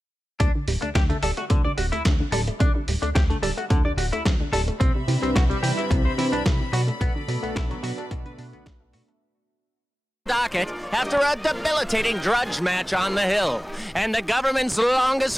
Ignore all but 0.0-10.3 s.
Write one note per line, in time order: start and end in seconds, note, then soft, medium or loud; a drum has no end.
0.40 0.49 D2 medium
0.40 0.48 C3 medium
0.40 0.51 D4 medium
0.40 kick loud
0.40 closed hi-hat medium
0.55 0.62 D3 medium
0.68 0.77 D1 medium
0.68 0.76 G3 medium
0.68 open hi-hat loud
0.82 0.93 D2 soft
0.82 0.89 A3 medium
0.82 0.89 D4 medium
0.82 closed hi-hat soft
0.95 1.12 D2 medium
0.95 1.00 C3 medium
0.95 1.03 G4 medium
0.95 kick loud
0.95 snare loud
0.95 closed hi-hat medium
1.10 1.20 D3 medium
1.10 1.16 A3 medium
1.10 closed hi-hat soft
1.22 1.31 D1 medium
1.22 1.31 G3 loud
1.22 1.30 A4 medium
1.22 open hi-hat medium
1.37 1.42 A3 medium
1.37 1.44 F#4 medium
1.37 closed hi-hat soft
1.50 1.68 D2 medium
1.50 1.58 C3 medium
1.50 1.61 D3 medium
1.50 kick loud
1.50 closed hi-hat medium
1.65 1.72 D3 medium
1.65 1.71 D5 medium
1.77 1.92 D1 medium
1.77 1.86 G3 medium
1.77 1.85 F#4 medium
1.77 open hi-hat loud
1.92 2.03 D2 soft
1.92 1.99 A3 medium
1.92 2.02 E4 medium
1.92 closed hi-hat soft
2.05 2.23 D2 medium
2.05 2.10 C3 medium
2.05 kick loud
2.05 snare loud
2.05 closed hi-hat medium
2.20 2.30 D3 medium
2.32 2.50 D1 medium
2.32 2.41 G3 loud
2.32 2.40 A4 medium
2.32 open hi-hat loud
2.47 2.52 A3 medium
2.47 closed hi-hat soft
2.60 2.69 D2 medium
2.60 2.68 C3 medium
2.60 2.71 D4 medium
2.60 kick loud
2.60 closed hi-hat medium
2.76 2.82 D3 medium
2.87 2.96 D1 medium
2.87 2.96 G3 medium
2.87 open hi-hat loud
3.02 3.13 D2 soft
3.02 3.09 A3 medium
3.02 3.09 D4 medium
3.02 closed hi-hat soft
3.15 3.33 D2 medium
3.15 3.20 C3 medium
3.15 3.23 G4 medium
3.15 kick loud
3.15 snare loud
3.15 closed hi-hat medium
3.30 3.41 D3 medium
3.30 3.36 A3 medium
3.30 closed hi-hat soft
3.42 3.51 D1 medium
3.42 3.51 G3 loud
3.42 3.50 A4 loud
3.42 open hi-hat loud
3.57 3.62 A3 medium
3.57 3.64 F#4 medium
3.57 closed hi-hat soft
3.70 3.84 D2 medium
3.70 3.78 C3 medium
3.70 3.81 D3 medium
3.70 kick loud
3.70 closed hi-hat medium
3.84 3.95 D1 soft
3.84 3.92 D3 medium
3.84 3.91 D5 medium
3.97 4.11 D1 medium
3.97 4.06 G3 medium
3.97 4.05 F#4 medium
3.97 open hi-hat loud
4.12 4.23 D2 soft
4.12 4.20 A3 medium
4.12 4.22 E4 medium
4.12 closed hi-hat medium
4.25 4.43 D2 medium
4.25 4.30 C3 medium
4.25 kick loud
4.25 snare loud
4.25 closed hi-hat medium
4.40 4.51 D3 medium
4.52 4.70 D1 medium
4.52 4.61 G3 loud
4.52 4.60 A4 loud
4.52 open hi-hat loud
4.68 4.72 A3 medium
4.68 closed hi-hat soft
4.80 4.89 C2 medium
4.80 4.88 B2 medium
4.80 6.71 G3 medium
4.80 4.91 C4 medium
4.80 6.71 C4 medium
4.80 6.71 E5 medium
4.80 9.17 B5 medium
4.80 kick loud
4.80 closed hi-hat medium
4.96 5.02 C3 medium
5.08 5.17 C3 medium
5.08 5.16 E3 medium
5.08 5.33 G3 medium
5.08 5.33 C4 medium
5.08 5.33 D4 medium
5.08 5.33 E4 medium
5.08 5.34 B4 medium
5.08 open hi-hat loud
5.22 5.33 C2 soft
5.22 5.29 G3 medium
5.22 5.29 C4 medium
5.22 closed hi-hat soft
5.35 5.53 C2 medium
5.35 5.40 B2 medium
5.35 5.43 F#4 medium
5.35 kick loud
5.35 snare loud
5.35 closed hi-hat medium
5.50 5.60 C3 medium
5.50 5.56 G3 medium
5.50 closed hi-hat soft
5.63 5.72 C3 medium
5.63 5.71 E3 loud
5.63 5.80 G3 medium
5.63 5.80 C4 medium
5.63 5.80 D4 medium
5.63 5.80 E4 medium
5.63 5.70 G4 loud
5.63 5.80 B4 medium
5.63 open hi-hat loud
5.77 5.82 G3 medium
5.77 5.84 E4 medium
5.77 closed hi-hat soft
5.90 6.08 C2 medium
5.90 5.99 B2 medium
5.90 6.01 C3 medium
5.90 kick loud
5.90 closed hi-hat medium
6.05 6.12 C3 medium
6.05 6.12 C5 medium
6.18 6.32 C3 medium
6.18 6.26 E3 medium
6.18 6.35 G3 medium
6.18 6.35 C4 medium
6.18 6.35 D4 medium
6.18 6.26 E4 medium
6.18 6.35 E4 medium
6.18 6.35 B4 medium
6.18 open hi-hat loud
6.32 6.43 C2 soft
6.32 6.40 G3 medium
6.32 6.42 D4 medium
6.32 closed hi-hat medium
6.46 6.63 C2 medium
6.46 6.50 B2 medium
6.46 kick loud
6.46 snare loud
6.46 closed hi-hat medium
6.61 6.71 C3 medium
6.73 6.90 B2 medium
6.73 6.81 F#3 loud
6.73 9.18 B3 medium
6.73 6.81 F#4 medium
6.73 9.18 A4 medium
6.73 9.18 D5 medium
6.73 open hi-hat loud
6.87 6.92 A3 medium
6.87 closed hi-hat soft
7.01 7.10 B1 medium
7.01 7.09 B2 medium
7.01 7.12 B3 loud
7.01 kick loud
7.01 closed hi-hat medium
7.16 7.22 D3 medium
7.28 7.37 B2 medium
7.28 7.36 F#3 medium
7.28 7.53 A3 medium
7.28 7.53 B3 medium
7.28 7.54 D4 medium
7.28 7.54 F#4 medium
7.28 7.54 A4 loud
7.28 open hi-hat loud
7.43 7.53 B1 soft
7.43 7.50 A3 medium
7.43 7.49 B3 medium
7.43 closed hi-hat soft
7.55 7.73 B1 medium
7.55 7.60 B2 medium
7.55 7.63 E4 medium
7.55 kick loud
7.55 snare loud
7.55 closed hi-hat medium
7.70 7.80 D3 medium
7.70 7.77 F#3 medium
7.70 closed hi-hat soft
7.83 7.92 B2 medium
7.83 7.91 F#3 loud
7.83 7.99 A3 medium
7.83 8.00 B3 medium
7.83 8.00 D4 medium
7.83 7.91 F#4 loud
7.83 8.00 F#4 medium
7.83 8.00 B4 medium
7.83 open hi-hat loud
7.98 8.02 A3 medium
7.98 8.05 D4 medium
7.98 closed hi-hat soft
8.10 8.25 B1 medium
8.10 8.19 B2 medium
8.10 8.22 B2 loud
8.10 8.50 A3 medium
8.10 8.50 B3 medium
8.10 8.50 D4 medium
8.10 8.50 F#4 medium
8.10 8.50 B4 loud
8.10 kick loud
8.10 closed hi-hat medium
8.25 8.36 B2 soft
8.25 8.32 D3 medium
8.25 8.32 B4 medium
8.25 closed hi-hat soft
8.38 8.50 B2 loud
8.38 8.53 B2 medium
8.38 8.46 D4 medium
8.38 open hi-hat loud
8.53 8.64 B1 soft
8.53 8.60 D3 loud
8.53 8.68 A3 loud
8.53 8.68 B3 medium
8.53 8.63 B3 loud
8.53 8.68 D4 medium
8.53 8.68 F#4 medium
8.53 8.68 B4 loud
8.53 closed hi-hat soft
8.66 8.95 B1 medium
8.66 8.78 D4 medium
8.66 kick loud
8.66 snare loud
8.66 closed hi-hat medium
8.80 9.19 A3 medium
8.80 8.87 A3 loud
8.80 9.19 B3 medium
8.80 9.19 D4 medium
8.80 9.19 F#4 medium
8.80 9.20 E5 medium
8.93 9.02 B2 loud
8.93 8.98 A3 medium
8.93 9.01 F#4 loud
8.93 open hi-hat loud
9.08 9.15 A3 loud
9.08 closed hi-hat soft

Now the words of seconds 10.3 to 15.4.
docket after a debilitating drudge match on the Hill and the government's longest